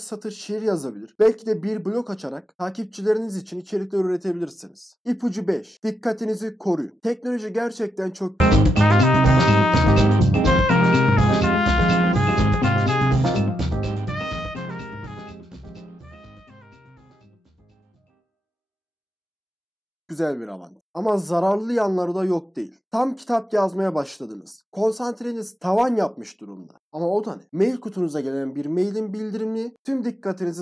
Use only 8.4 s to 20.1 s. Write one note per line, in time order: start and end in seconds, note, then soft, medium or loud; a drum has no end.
8.40 8.52 G#3 medium
8.40 8.49 G#3 soft
8.40 8.52 C4 medium
8.40 8.52 C4 loud
8.40 8.50 C4 medium
8.40 8.52 D#4 medium
8.40 8.51 G#4 medium
8.40 8.52 A#4 medium
8.40 snare soft
8.40 claves medium
8.50 8.64 G#2 loud
8.50 8.64 D#3 medium
8.50 8.73 D#3 loud
8.50 8.63 G#3 medium
8.50 8.63 C4 medium
8.50 8.63 G4 medium
8.50 kick loud
8.50 closed hi-hat medium
8.50 high conga soft
8.50 shekere medium
8.64 muted clean electric guitar stroke soft
8.64 kick medium
8.64 closed hi-hat soft
8.64 high conga loud
8.76 8.98 G#2 loud
8.76 8.89 D#3 medium
8.76 8.88 G#3 medium
8.76 8.93 D#4 loud
8.76 8.87 G4 loud
8.76 muted clean electric guitar stroke medium
8.76 snare soft
8.76 closed hi-hat medium
8.76 claves medium
8.76 shekere soft
8.88 9.12 A#3 medium
8.88 9.12 C4 medium
8.88 9.12 D#4 medium
8.88 9.05 F4 medium
8.88 9.12 G4 medium
8.88 muted clean electric guitar stroke soft
8.88 snare soft
8.88 closed hi-hat soft
8.99 9.21 C3 medium
8.99 closed hi-hat medium
8.99 high conga soft
8.99 claves medium
8.99 shekere medium
9.03 9.25 D#4 loud
9.12 9.35 C3 medium
9.12 muted clean electric guitar stroke soft
9.12 closed hi-hat soft
9.12 high conga medium
9.23 9.37 D#3 medium
9.23 9.46 D#3 medium
9.23 9.36 C4 medium
9.23 10.19 D#4 loud
9.23 9.36 G4 medium
9.23 kick medium
9.23 open hi-hat medium
9.23 low conga loud
9.23 shekere soft
9.37 9.60 A#3 medium
9.37 9.60 C4 medium
9.37 9.61 D#4 medium
9.37 9.60 G4 medium
9.37 muted clean electric guitar stroke soft
9.37 snare medium
9.47 9.59 G#2 medium
9.47 9.60 G3 medium
9.47 muted clean electric guitar stroke soft
9.47 closed hi-hat medium
9.47 claves medium
9.47 shekere medium
9.61 9.82 F3 medium
9.61 muted clean electric guitar stroke soft
9.72 9.84 D#2 medium
9.72 muted clean electric guitar stroke soft
9.72 snare medium
9.72 closed hi-hat medium
9.72 high conga loud
9.72 low conga medium
9.72 shekere soft
9.84 10.17 G#2 medium
9.84 10.06 D#3 medium
9.84 10.09 A#3 medium
9.84 10.09 C4 medium
9.84 10.10 D#4 medium
9.84 kick medium
9.84 snare soft
9.84 closed hi-hat soft
9.88 10.10 G4 medium
9.96 10.09 D#3 medium
9.96 10.09 G#3 medium
9.96 10.08 C4 medium
9.96 10.08 G4 medium
9.96 kick medium
9.96 closed hi-hat medium
9.96 high conga loud
9.96 claves medium
9.96 shekere loud
10.09 10.20 D#3 medium
10.09 10.20 G#3 medium
10.09 10.20 C4 medium
10.09 10.20 G4 medium
10.09 closed hi-hat soft
10.19 10.33 G2 medium
10.19 10.41 F3 medium
10.19 muted clean electric guitar stroke soft
10.19 closed hi-hat soft
10.19 high conga medium
10.19 low conga medium
10.19 shekere soft
10.33 10.45 G#3 soft
10.33 10.45 A#3 medium
10.33 10.45 C4 medium
10.33 10.46 D#4 medium
10.33 10.46 G4 medium
10.33 10.46 G#4 medium
10.33 closed hi-hat soft
10.33 high conga medium
10.33 claves medium
10.44 10.57 F2 loud
10.44 10.66 D#3 medium
10.44 10.59 D#3 medium
10.44 10.58 G#3 medium
10.44 10.58 C4 medium
10.44 10.58 F4 medium
10.44 10.71 C5 loud
10.44 kick medium
10.44 closed hi-hat medium
10.44 shekere medium
10.59 kick medium
10.59 high conga medium
10.69 10.91 C3 medium
10.69 10.82 D#3 medium
10.69 10.90 F3 medium
10.69 10.82 G#3 loud
10.69 10.82 C4 loud
10.69 10.82 F4 loud
10.69 11.19 A#4 loud
10.69 closed hi-hat medium
10.69 claves medium
10.69 shekere soft
10.80 11.04 G#3 medium
10.80 11.05 C4 medium
10.80 11.05 D#4 medium
10.80 11.05 G4 medium
10.80 muted clean electric guitar stroke soft
10.80 closed hi-hat soft
10.85 snare soft
10.93 11.15 C3 loud
10.93 snare soft
10.93 closed hi-hat medium
10.93 high conga soft
10.93 claves medium
10.93 shekere medium
11.06 11.28 G#2 medium
11.06 muted clean electric guitar stroke soft
11.06 high conga medium
11.17 11.30 D#3 medium
11.17 11.39 F3 medium
11.17 11.29 G#3 medium
11.17 11.29 C4 medium
11.17 11.29 F4 medium
11.17 11.41 G#4 loud
11.17 kick medium
11.17 open hi-hat medium
11.17 low conga loud
11.17 shekere soft
11.28 11.52 G#3 medium
11.28 11.53 C4 medium
11.28 11.53 D#4 medium
11.28 11.53 G4 medium
11.28 muted clean electric guitar stroke soft
11.28 closed hi-hat soft
11.33 snare medium
11.41 11.53 F2 medium
11.41 12.13 F4 loud
11.41 muted clean electric guitar stroke soft
11.41 closed hi-hat medium
11.41 high conga soft
11.41 claves medium
11.41 shekere medium
11.54 11.76 G#3 medium
11.54 muted clean electric guitar stroke soft
11.65 11.77 C2 medium
11.65 muted clean electric guitar stroke soft
11.65 snare medium
11.65 closed hi-hat medium
11.65 high conga loud
11.65 low conga medium
11.65 shekere soft
11.78 12.00 D#3 medium
11.78 12.10 F3 loud
11.78 12.01 G#3 medium
11.78 12.01 C4 medium
11.78 12.02 D#4 medium
11.78 12.02 G#4 medium
11.78 kick medium
11.78 snare soft
11.78 closed hi-hat soft
11.89 12.02 D#3 medium
11.89 12.03 G#3 medium
11.89 12.02 C4 medium
11.89 12.02 F4 medium
11.89 closed hi-hat medium
11.89 high conga loud
11.89 claves medium
11.89 shekere medium
12.03 12.14 D#3 medium
12.03 12.14 G#3 medium
12.03 12.15 C4 medium
12.03 12.14 F4 medium
12.13 12.26 G2 medium
12.13 12.35 F3 medium
12.13 12.61 G#4 medium
12.13 muted clean electric guitar stroke soft
12.13 open hi-hat medium
12.13 low conga medium
12.13 shekere soft
12.27 12.39 G#3 medium
12.27 12.37 G#3 soft
12.27 12.39 C4 medium
12.27 12.37 C4 medium
12.27 12.39 D#4 medium
12.27 12.38 F4 medium
12.27 12.39 G4 medium
12.27 high conga medium
12.27 claves medium
12.37 12.50 G#2 loud
12.37 12.51 D#3 medium
12.37 12.60 D#3 loud
12.37 12.50 G#3 medium
12.37 12.49 C4 medium
12.37 12.49 G4 medium
12.37 kick medium
12.37 closed hi-hat medium
12.37 high conga soft
12.37 shekere medium
12.50 muted clean electric guitar stroke soft
12.50 kick medium
12.50 closed hi-hat soft
12.50 high conga loud
12.61 12.84 G#2 medium
12.61 12.83 C3 medium
12.61 12.75 D#3 medium
12.61 12.74 G#3 medium
12.61 12.74 C4 loud
12.61 12.87 F4 loud
12.61 12.74 G4 loud
12.61 snare soft
12.61 closed hi-hat medium
12.61 claves medium
12.61 shekere soft
12.75 12.98 A#3 medium
12.75 12.98 C4 medium
12.75 12.98 D#4 medium
12.75 12.98 G4 medium
12.75 muted clean electric guitar stroke soft
12.75 snare soft
12.75 closed hi-hat soft
12.86 13.08 C3 loud
12.86 13.11 G#4 loud
12.86 snare soft
12.86 closed hi-hat medium
12.86 high conga soft
12.86 claves medium
12.86 shekere medium
12.99 13.22 C3 medium
12.99 muted clean electric guitar stroke soft
12.99 closed hi-hat soft
12.99 high conga medium
13.10 13.23 D#3 medium
13.10 13.32 D#3 medium
13.10 13.23 G#3 medium
13.10 13.23 C4 medium
13.10 13.22 G4 medium
13.10 kick medium
13.10 open hi-hat medium
13.10 low conga medium
13.10 shekere soft
13.23 13.47 A#3 loud
13.23 13.47 C4 loud
13.23 13.47 D#4 loud
13.23 13.47 F4 loud
13.23 muted clean electric guitar stroke medium
13.23 snare medium
13.34 13.47 G#2 loud
13.34 13.46 G3 medium
13.34 muted clean electric guitar stroke soft
13.34 closed hi-hat medium
13.34 claves medium
13.34 shekere medium
13.48 13.69 F3 medium
13.48 muted clean electric guitar stroke medium
13.59 13.71 D#2 medium
13.59 muted clean electric guitar stroke soft
13.59 snare medium
13.59 closed hi-hat medium
13.59 high conga medium
13.59 low conga medium
13.59 shekere soft
13.71 14.03 G#2 loud
13.71 13.93 D#3 medium
13.71 13.95 A#3 medium
13.71 13.95 C4 medium
13.71 13.95 D#4 medium
13.71 13.95 G4 loud
13.71 kick medium
13.71 closed hi-hat soft
13.83 13.96 D#3 medium
13.83 13.96 G#3 medium
13.83 13.96 C4 medium
13.83 13.95 G4 medium
13.83 kick medium
13.83 snare soft
13.83 closed hi-hat medium
13.83 high conga medium
13.83 claves medium
13.83 shekere loud
13.96 14.05 D#3 medium
13.96 14.05 G#3 medium
13.96 14.05 C4 medium
13.96 14.06 G4 medium
13.96 closed hi-hat soft
14.06 14.19 G2 medium
14.06 14.29 F3 medium
14.06 14.55 D#5 loud
14.06 muted clean electric guitar stroke soft
14.06 closed hi-hat soft
14.06 low conga medium
14.06 shekere soft
14.20 14.30 G#3 soft
14.20 14.32 A#3 medium
14.20 14.31 C4 medium
14.20 14.32 C4 medium
14.20 14.32 D#4 medium
14.20 14.31 G4 medium
14.20 14.32 A#4 medium
14.20 closed hi-hat soft
14.20 high conga medium
14.20 claves medium
14.31 14.43 F2 loud
14.31 14.53 D#3 medium
14.31 14.45 D#3 medium
14.31 14.43 G#3 medium
14.31 14.43 C4 medium
14.31 14.42 G#4 medium
14.31 kick medium
14.31 closed hi-hat medium
14.31 high conga soft
14.31 shekere medium
14.44 muted clean electric guitar stroke soft
14.44 kick medium
14.44 high conga loud
14.54 14.77 C3 medium
14.54 14.68 D#3 loud
14.54 14.77 F3 loud
14.54 14.66 G#3 loud
14.54 14.66 C4 medium
14.54 14.66 G#4 loud
14.54 14.72 C5 loud
14.54 snare soft
14.54 closed hi-hat medium
14.54 claves medium
14.54 shekere soft
14.67 14.91 G#3 medium
14.67 14.91 C4 medium
14.67 14.91 D#4 medium
14.67 14.91 G4 medium
14.67 15.09 A#4 loud
14.67 muted clean electric guitar stroke soft
14.67 snare soft
14.67 closed hi-hat soft
14.79 15.01 C3 medium
14.79 closed hi-hat medium
14.79 high conga soft
14.79 low conga medium
14.79 claves medium
14.79 shekere medium
14.92 15.14 G#2 medium
14.92 muted clean electric guitar stroke soft
14.92 high conga loud
15.03 15.16 D#3 medium
15.03 15.25 F3 medium
15.03 15.15 G#3 medium
15.03 15.15 C4 medium
15.03 15.15 G#4 medium
15.03 kick medium
15.03 snare soft
15.03 open hi-hat medium
15.03 low conga medium
15.03 shekere soft
15.07 15.29 G#4 loud
15.16 15.40 G#3 medium
15.16 15.39 C4 medium
15.16 15.40 D#4 medium
15.16 15.40 G4 medium
15.16 muted clean electric guitar stroke soft
15.16 snare medium
15.16 closed hi-hat soft
15.27 15.40 F2 loud
15.27 muted clean electric guitar stroke soft
15.27 closed hi-hat medium
15.27 claves medium
15.27 shekere medium
15.40 15.62 F3 medium
15.40 muted clean electric guitar stroke soft
15.40 snare soft
15.50 15.65 C2 medium
15.50 muted clean electric guitar stroke soft
15.50 snare medium
15.50 closed hi-hat medium
15.50 high conga loud
15.50 shekere soft
15.63 15.86 D#3 medium
15.63 15.96 F3 medium
15.63 15.87 G#3 medium
15.63 15.87 C4 medium
15.63 15.87 D#4 medium
15.63 15.87 G4 loud
15.63 kick medium
15.63 snare soft
15.63 closed hi-hat soft
15.75 15.88 D#3 medium
15.75 15.87 C4 medium
15.75 15.87 G#4 medium
15.75 muted clean electric guitar stroke medium
15.75 closed hi-hat medium
15.75 high conga medium
15.75 claves medium
15.75 shekere loud
15.88 15.98 D#3 medium
15.88 15.99 G#3 medium
15.88 15.99 C4 medium
15.88 15.99 G#4 medium
15.99 16.13 D#2 medium
15.99 16.22 F3 medium
15.99 16.51 D#5 loud
15.99 muted clean electric guitar stroke soft
15.99 open hi-hat medium
15.99 low conga medium
15.99 shekere soft
16.11 16.24 G#3 medium
16.11 16.22 G#3 medium
16.11 16.24 C4 medium
16.11 16.23 C4 soft
16.11 16.24 D#4 medium
16.11 16.24 F4 medium
16.11 16.24 G#4 medium
16.11 claves medium
16.23 16.36 G#2 loud
16.23 16.37 D#3 medium
16.23 16.46 D#3 medium
16.23 16.36 G#3 medium
16.23 16.36 C4 medium
16.23 16.35 G4 medium
16.23 kick loud
16.23 closed hi-hat medium
16.23 shekere medium
16.36 kick medium
16.36 snare soft
16.36 closed hi-hat soft
16.36 high conga loud
16.47 16.70 G#2 loud
16.47 16.69 C3 medium
16.47 16.62 D#3 medium
16.47 16.61 G#3 medium
16.47 16.61 C4 loud
16.47 16.60 G4 loud
16.47 16.63 C5 loud
16.47 snare soft
16.47 closed hi-hat medium
16.47 claves medium
16.47 shekere soft
16.60 16.84 A#3 medium
16.60 16.84 C4 medium
16.60 16.84 D#4 medium
16.60 16.85 G4 medium
16.60 16.99 A#4 loud
16.60 muted clean electric guitar stroke soft
16.60 closed hi-hat soft
16.72 16.94 C3 loud
16.72 snare soft
16.72 closed hi-hat medium
16.72 high conga soft
16.72 low conga medium
16.72 claves medium
16.72 shekere medium
16.85 17.07 C3 medium
16.85 muted clean electric guitar stroke soft
16.85 closed hi-hat soft
16.85 high conga medium
16.97 17.18 D#3 medium
16.97 17.10 D#3 medium
16.97 17.09 G#3 medium
16.97 17.09 C4 medium
16.97 17.08 G4 medium
16.97 17.21 G#4 loud
16.97 kick medium
16.97 snare soft
16.97 open hi-hat medium
16.97 low conga medium
16.97 shekere soft
17.10 17.33 A#3 medium
17.10 17.33 C4 medium
17.10 17.33 D#4 medium
17.10 17.33 G4 medium
17.10 muted clean electric guitar stroke medium
17.10 snare medium
17.21 17.33 G#2 medium
17.21 17.32 G3 medium
17.21 muted clean electric guitar stroke soft
17.21 closed hi-hat medium
17.21 high conga soft
17.21 claves medium
17.21 shekere medium
17.33 17.55 F3 medium
17.33 muted clean electric guitar stroke soft
17.45 17.57 D#2 medium
17.45 muted clean electric guitar stroke soft
17.45 snare medium
17.45 closed hi-hat medium
17.45 high conga loud
17.45 shekere soft
17.57 17.89 G#2 loud
17.57 17.79 D#3 medium
17.57 17.81 A#3 medium
17.57 17.81 C4 medium
17.57 17.81 D#4 medium
17.57 17.82 G#4 medium
17.57 kick medium
17.57 closed hi-hat soft
17.69 17.82 D#3 medium
17.69 17.82 G#3 medium
17.69 17.82 C4 medium
17.69 17.82 G4 medium
17.69 17.93 G5 medium
17.69 kick medium
17.69 closed hi-hat medium
17.69 high conga medium
17.69 claves medium
17.69 shekere medium
17.82 17.92 D#3 medium
17.82 17.93 G#3 medium
17.82 17.93 C4 medium
17.82 17.93 G4 medium
17.82 closed hi-hat soft
17.93 18.06 G2 medium
17.93 18.15 F3 medium
17.93 18.18 D#5 medium
17.93 snare soft
17.93 closed hi-hat medium
17.93 low conga medium
17.93 shekere soft
18.06 18.18 G#3 medium
18.06 18.19 A#3 medium
18.06 18.18 C4 medium
18.06 18.19 C4 medium
18.06 18.19 D#4 medium
18.06 18.18 G4 medium
18.06 18.19 G4 loud
18.06 closed hi-hat soft
18.06 claves medium